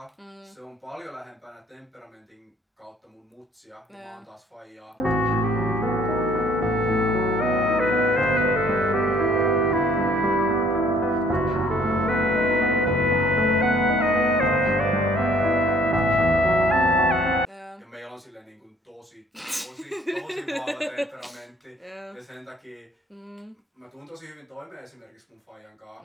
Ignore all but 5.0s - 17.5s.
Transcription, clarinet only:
\new Staff \with { instrumentName = "Clarinet" } { \time 4/4 \key e \minor \tempo 4 = 77 fis'8 g'8 a'4 a'4 dis''8 b'8 | c''16 b'16 a'8 g'4 e'4. r8 | fis'8 a'8 b'4 b'4 fis''8 dis''8 | c''8 d''8 e''4 e''4 a''8 fis''8 | }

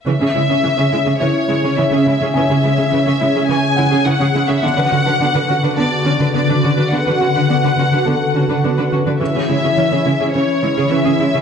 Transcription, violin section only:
\new Staff \with { instrumentName = "Violin section" } { \time 4/4 \key cis \phrygian \tempo 4 = 105 e''2 cis''4 e''4 | e''2 gis''4 fis''8. e''16 | fis''2 d''4 d''4 | fis''2.~ fis''8 r8 |
e''2 cis''4 e''4 | }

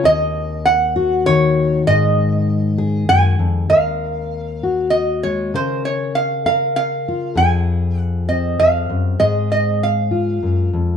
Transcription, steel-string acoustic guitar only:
\new Staff \with { instrumentName = "Steel-string acoustic guitar" } { \clef bass \time 3/4 \key ees \dorian \tempo 4 = 98 << { r4. ges'4. | r4. aes'4. | bes'4. ges'4 aes8 | bes'4. bes'4 f'8 |
aes'4. c'4. | aes'4. f'4. | } \\ { ees,2 ees4 | aes,2 ges,8 f,8 | ees,2. | des2. |
f,2 f,8 ges,8 | aes,2 ges,8 f,8 | } >> }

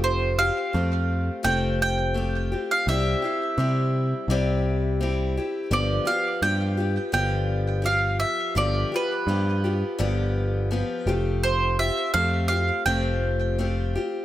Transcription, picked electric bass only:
\new Staff \with { instrumentName = "Picked electric bass" } { \clef bass \time 4/4 \key g \mixolydian \tempo 4 = 84 f,,4 f,4 f,,2 | c,8 r8 c4 c,2 | g,,8 r8 g,4 g,,2 | g,,8 r8 g,4 g,,4. f,,8~ |
f,,4 f,4 f,,2 | }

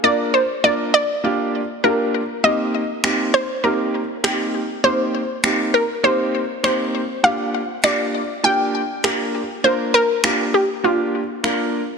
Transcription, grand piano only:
\new Staff \with { instrumentName = "Grand piano" } { \time 4/4 \key c \minor \tempo 4 = 100 <bes d' f' bes'>8 r8 <bes d' f' bes'>8 r8 <bes d' f' g'>8 r8 <bes d' f' g'>8 r8 | <bes c' ees' g'>8 r8 <bes c' ees' g'>8 r8 <bes c' ees' g'>8 r8 <bes c' ees' g'>8 r8 | <bes c' ees' g'>8 r8 <bes c' ees' g'>8 r8 <bes c' ees' g'>8 r8 <bes c' ees' g'>8 r8 | <bes d' f' g'>8 r8 <bes d' f' g'>8 r8 <bes d' f' g'>8 r8 <bes d' f' bes'>8 r8 |
<bes d' f' bes'>8 r8 <bes d' f' g'>8 r8 <bes d' f' g'>8 r8 <bes d' f' bes'>8 r8 | }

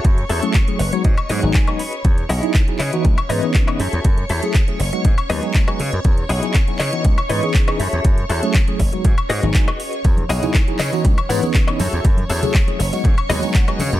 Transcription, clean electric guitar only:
\new Staff \with { instrumentName = "Clean electric guitar" } { \time 4/4 \key fis \dorian \tempo 4 = 120 << { r4. b'16 cis''16 dis''8. fis''16 gis''8 b''8 | r1 | r1 | r1 |
r1 | r1 | r2 r8 dis''8 fis''4 | } \\ { <fis' gis' a' e''>16 r16 <fis' gis' a' e''>8 r4. <fis' gis' b' dis''>8 r16 <fis' gis' b' dis''>8. | r8 <e' fis' gis' dis''>8 r8 <e' b' cis'' dis''>8. r16 <e' b' cis'' dis''>8 r16 <e' b' cis'' dis''>16 <fis' gis' a' e''>8~ | <fis' gis' a' e''>16 r16 <fis' gis' a' e''>8 r4. <fis' gis' b' dis''>8 r16 <fis' gis' b' dis''>8. | r8 <e' fis' gis' dis''>8 r8 <e' b' cis'' dis''>8. r16 <e' b' cis'' dis''>8 r16 <e' b' cis'' dis''>16 <fis' gis' a' e''>8~ |
<fis' gis' a' e''>16 r16 <fis' gis' a' e''>8 r4. <fis' gis' b' dis''>8 r16 <fis' gis' b' dis''>8. | r8 <e' fis' gis' dis''>8 r8 <e' b' cis'' dis''>8. r16 <e' b' cis'' fis''>8 r16 <e' b' cis'' dis''>16 <fis' gis' a' e''>8~ | <fis' gis' a' e''>16 r16 <fis' gis' a' e''>8 r4. <fis' gis' b' dis''>8 r16 <fis' gis' b' dis''>8. | } >> }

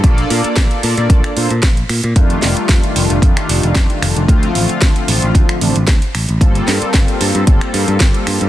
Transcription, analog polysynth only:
\new Staff \with { instrumentName = "Analog polysynth" } { \time 4/4 \key g \minor \tempo 4 = 113 <bes d' f' a' d''>2~ <bes d' f' a' d''>8 <bes d' f' a' c''>8 r4 | <ees g a d' f'>2 <ees g a d' f'>2 | <d f a c' f'>2~ <d f a c' f'>8 <d f a c' d'>8 r4 | <g bes c' f' a'>2 <g bes c' f' a'>2 | }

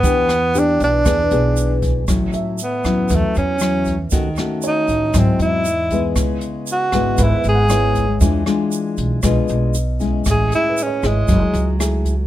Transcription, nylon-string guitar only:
\new Staff \with { instrumentName = "Nylon-string guitar" } { \time 4/4 \key e \dorian \tempo 4 = 117 << { <b d' g'>8 r8 <b d' g'>8 r8 <b d' gis'>8 <b d' gis'>4. | \key a \major <fis cis' e'>4 r8 <fis cis' e'>4. <fis cis' e'>8 r8 | <a cis' fis'>8 <a cis' fis'>4. <fis bis e'>4 r8 <gis b e'>8~ | <gis b e'>4. <gis b e'>4. <gis b e'>8 r8 |
<gis d' f'>8 <gis d' f'>4. <gis d' f'>4 r8 <gis cis' e'>8~ | <gis cis' e'>4. <e' gis'>4. <a e' gis'>8 r8 | } \\ { e2 e2 | a,2 e2 | dis2 gis,2 | cis2 gis,2 |
e2 b,2 | a,2 fis2 | } >> }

